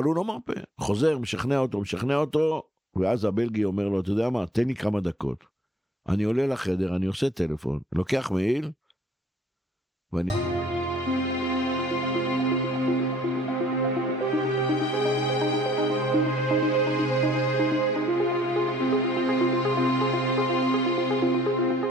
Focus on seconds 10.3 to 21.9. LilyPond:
<<
  \new Staff \with { instrumentName = "String section" } { \time 4/4 \key f \minor \tempo 4 = 124 << { f'1~ | f'1 | g''1 | aes'1 |
f'1~ | f'1 | } \\ { <c aes>1~ | <c aes>1~ | <c aes>1~ | <c aes>1~ |
<c aes>1~ | <c aes>1 | } >> }
  \new Staff \with { instrumentName = "Synth pluck" } { \time 4/4 \key f \minor f'16 f'16 f''16 f'16 f'16 f''16 f'16 f'16 f''16 f'16 f'16 f''16 f'16 f'16 f''16 f'16 | f'16 f''16 f'16 f'16 f''16 f'16 f'16 f''16 f'16 f'16 f''16 f'16 f'16 f''16 f'16 f'16 | c''16 ees'16 ees'16 c''16 ees'16 ees'16 c''16 ees'16 ees'16 c''16 ees'16 ees'16 c''16 ees'16 ees'16 c''16 | ees'16 ees'16 c''16 ees'16 ees'16 c''16 ees'16 ees'16 c''16 ees'16 ees'16 c''16 ees'16 ees'16 c''16 ees'16 |
f'16 aes'16 f'16 f'16 aes'16 f'16 f'16 aes'16 f'16 f'16 aes'16 f'16 f'16 aes'16 f'16 f'16 | aes'16 f'16 f'16 aes'16 f'16 f'16 aes'16 f'16 f'16 aes'16 f'16 f'16 aes'16 f'16 f'16 aes'16 | }
  \new Staff \with { instrumentName = "Supersaw synth" } { \time 4/4 \key f \minor f'4. c'2 c'8~ | c'2~ c'8 c'4. | g'4. aes'2 c''8~ | c''2~ c''8 c''4. |
f'4. c'2 c'8~ | c'2~ c'8 c'4. | }
>>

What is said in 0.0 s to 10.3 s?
הוא לא מרפה, חוזר, משכנע אותו, משכנע אותו, ואז הבלגי אומר לו, אתה יודע מה, תן לי כמה דקות. אני עולה לחדר, אני עושה טלפון, לוקח מעיל, ואני